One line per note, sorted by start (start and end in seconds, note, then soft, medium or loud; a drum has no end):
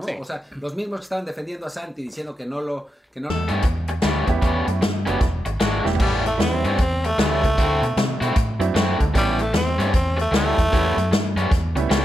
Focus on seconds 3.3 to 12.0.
3.30 3.49 E2 medium
3.30 3.51 A4 medium
3.48 3.62 G2 medium
3.48 3.63 A2 medium
3.48 3.63 G3 medium
3.48 3.64 B3 medium
3.48 3.63 C#4 medium
3.48 closed hi-hat medium
3.62 4.01 E2 medium
3.62 muted overdriven electric guitar stroke soft
3.62 kick loud
3.62 closed hi-hat medium
3.88 muted overdriven electric guitar stroke soft
3.88 closed hi-hat medium
4.02 4.27 D2 medium
4.02 4.28 A2 medium
4.02 4.28 G3 medium
4.02 4.27 B3 medium
4.02 4.27 C#4 loud
4.02 snare loud
4.02 closed hi-hat medium
4.27 4.42 E2 medium
4.27 4.78 B3 medium
4.27 4.79 C#4 medium
4.27 4.79 E4 medium
4.27 4.80 G4 medium
4.27 muted overdriven electric guitar stroke soft
4.27 kick medium
4.27 closed hi-hat medium
4.42 4.66 E2 medium
4.42 4.67 A2 medium
4.42 4.66 G3 medium
4.42 4.66 B3 medium
4.42 4.65 C#4 medium
4.42 kick loud
4.42 closed hi-hat medium
4.67 4.81 F#2 medium
4.67 muted overdriven electric guitar stroke soft
4.67 closed hi-hat medium
4.81 5.06 G2 medium
4.81 muted overdriven electric guitar stroke soft
4.81 snare loud
4.81 closed hi-hat medium
5.06 5.20 F#1 medium
5.06 5.22 A2 medium
5.06 5.19 G3 medium
5.06 5.19 B3 medium
5.06 5.20 B3 medium
5.06 5.20 C#4 medium
5.06 5.19 D4 medium
5.06 5.20 F#4 medium
5.06 5.20 G#4 medium
5.06 closed hi-hat medium
5.20 5.45 E1 medium
5.20 muted overdriven electric guitar stroke soft
5.20 kick loud
5.20 snare soft
5.20 closed hi-hat medium
5.45 5.60 G#1 medium
5.45 muted overdriven electric guitar stroke soft
5.45 closed hi-hat medium
5.60 5.84 G#1 medium
5.60 5.85 E3 medium
5.60 5.85 G#3 medium
5.60 5.85 D4 medium
5.60 5.84 F#4 medium
5.60 snare loud
5.60 closed hi-hat medium
5.84 5.99 E1 medium
5.84 5.98 A2 medium
5.84 5.98 B3 medium
5.84 5.98 C#4 medium
5.84 5.98 E4 medium
5.84 5.98 G4 medium
5.84 muted overdriven electric guitar stroke soft
5.84 snare medium
5.95 floor tom medium
5.99 6.38 A1 medium
5.99 6.25 A2 medium
5.99 6.25 G3 medium
5.99 6.25 B3 medium
5.99 6.24 C#4 medium
5.99 kick loud
5.99 crash medium
6.25 6.40 A3 medium
6.25 muted overdriven electric guitar stroke soft
6.25 closed hi-hat medium
6.38 6.63 E2 medium
6.38 6.61 G3 medium
6.38 6.61 A3 medium
6.38 6.61 B3 medium
6.38 6.61 C#4 medium
6.38 6.61 E4 medium
6.38 muted overdriven electric guitar stroke soft
6.38 snare loud
6.38 closed hi-hat medium
6.42 6.79 C4 medium
6.64 6.78 G2 medium
6.64 6.79 A2 medium
6.64 6.79 G3 medium
6.64 6.79 B3 medium
6.64 6.79 C#4 medium
6.64 closed hi-hat medium
6.78 7.17 E2 medium
6.78 7.08 C4 medium
6.78 muted overdriven electric guitar stroke soft
6.78 kick loud
6.78 closed hi-hat medium
7.04 7.19 A3 medium
7.04 muted overdriven electric guitar stroke medium
7.04 closed hi-hat medium
7.18 7.42 D2 medium
7.18 7.43 A2 medium
7.18 7.43 G3 medium
7.18 8.34 A3 loud
7.18 7.43 B3 medium
7.18 7.43 C#4 loud
7.18 snare loud
7.18 closed hi-hat medium
7.44 7.57 C#2 medium
7.44 muted overdriven electric guitar stroke soft
7.44 kick medium
7.44 closed hi-hat medium
7.58 7.81 D2 medium
7.58 7.82 D3 medium
7.58 7.83 C4 medium
7.58 7.82 E4 medium
7.58 7.83 F#4 medium
7.58 kick loud
7.58 closed hi-hat medium
7.82 7.96 B2 medium
7.82 muted overdriven electric guitar stroke soft
7.82 closed hi-hat medium
7.96 8.20 C3 medium
7.96 muted overdriven electric guitar stroke soft
7.96 snare loud
7.96 closed hi-hat medium
8.21 8.35 B2 medium
8.21 8.35 D3 medium
8.21 8.35 C4 medium
8.21 8.35 E4 medium
8.21 8.36 F#4 loud
8.21 closed hi-hat medium
8.36 8.59 A2 loud
8.36 muted overdriven electric guitar stroke soft
8.36 kick loud
8.36 closed hi-hat medium
8.59 8.74 F#2 medium
8.59 8.73 F#3 medium
8.59 8.73 A3 medium
8.59 8.74 C4 medium
8.59 8.74 D4 medium
8.59 8.74 E4 medium
8.59 muted overdriven electric guitar stroke medium
8.59 closed hi-hat medium
8.75 8.99 F#2 medium
8.75 9.00 D3 medium
8.75 8.98 C4 medium
8.75 8.98 E4 medium
8.75 8.98 F#4 medium
8.75 snare loud
8.75 closed hi-hat medium
8.99 9.14 D2 medium
8.99 muted overdriven electric guitar stroke soft
8.99 kick medium
8.99 closed hi-hat medium
9.14 9.53 A1 medium
9.14 9.39 A2 medium
9.14 9.37 G3 medium
9.14 9.39 G3 medium
9.14 9.37 A3 medium
9.14 9.37 B3 medium
9.14 9.39 B3 medium
9.14 9.37 C#4 medium
9.14 9.38 C#4 medium
9.14 9.37 E4 medium
9.14 kick loud
9.14 closed hi-hat medium
9.18 9.44 G3 medium
9.39 9.55 A3 medium
9.39 muted overdriven electric guitar stroke soft
9.39 closed hi-hat medium
9.53 9.78 E2 medium
9.53 9.94 C4 medium
9.53 muted overdriven electric guitar stroke soft
9.53 snare loud
9.53 closed hi-hat medium
9.78 9.93 G2 medium
9.78 9.91 A2 medium
9.78 9.91 G3 medium
9.78 9.92 B3 medium
9.78 9.92 C#4 medium
9.78 closed hi-hat medium
9.92 10.31 E2 loud
9.92 10.19 C4 medium
9.92 muted overdriven electric guitar stroke soft
9.92 kick loud
9.92 closed hi-hat medium
10.17 muted overdriven electric guitar stroke medium
10.17 closed hi-hat medium
10.21 10.34 A3 medium
10.32 10.56 D2 medium
10.32 10.57 A2 medium
10.32 10.58 G3 medium
10.32 10.58 B3 medium
10.32 10.56 C#4 loud
10.32 snare loud
10.32 closed hi-hat medium
10.36 11.49 A3 loud
10.57 10.72 E2 medium
10.57 muted overdriven electric guitar stroke soft
10.57 kick medium
10.57 closed hi-hat medium
10.72 10.96 E2 medium
10.72 10.97 A2 medium
10.72 10.94 G3 medium
10.72 10.97 G3 medium
10.72 10.95 A3 medium
10.72 10.95 B3 medium
10.72 10.97 B3 medium
10.72 10.97 C#4 medium
10.72 10.95 C#4 medium
10.72 10.95 E4 medium
10.72 kick loud
10.72 closed hi-hat medium
10.97 11.10 F#2 medium
10.97 muted overdriven electric guitar stroke soft
10.97 closed hi-hat medium
11.11 11.35 G2 medium
11.11 muted overdriven electric guitar stroke soft
11.11 snare loud
11.11 closed hi-hat medium
11.36 11.50 F#2 medium
11.36 11.50 A2 medium
11.36 11.50 G3 medium
11.36 11.50 B3 medium
11.36 11.51 C#4 medium
11.36 closed hi-hat medium
11.51 11.75 E2 medium
11.51 muted overdriven electric guitar stroke soft
11.51 kick loud
11.51 snare soft
11.51 closed hi-hat medium
11.76 11.90 C#2 medium
11.76 11.89 G3 medium
11.76 11.89 A3 medium
11.76 11.89 B3 medium
11.76 11.89 C#4 medium
11.76 11.90 E4 medium
11.76 muted overdriven electric guitar stroke soft
11.76 closed hi-hat medium
11.90 12.04 C#2 medium
11.90 12.04 A2 medium
11.90 12.04 G3 medium
11.90 12.04 B3 medium
11.90 12.04 C#4 medium
11.90 snare loud
11.90 closed hi-hat medium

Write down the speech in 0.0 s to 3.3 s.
Sí. O sea, los mismos que estaban defendiendo a Santi diciendo que no lo, que no